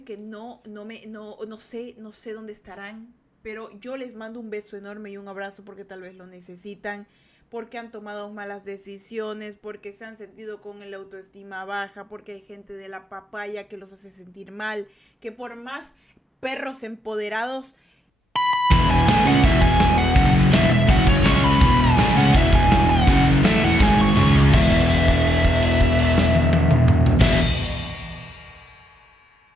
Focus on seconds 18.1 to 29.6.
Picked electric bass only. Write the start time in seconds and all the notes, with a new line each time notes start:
18.72 E1
19.08 A1
19.26 C#2
19.44 E1
20.16 F#1
20.52 E1
20.71 E1
20.89 F#1
21.25 C#2
21.61 E1
21.97 A1
22.16 C#2
22.34 E1
23.07 F#1
23.44 A1
23.63 E1
23.80 G#1
24.18 C#2
24.54 E1
27.21 E1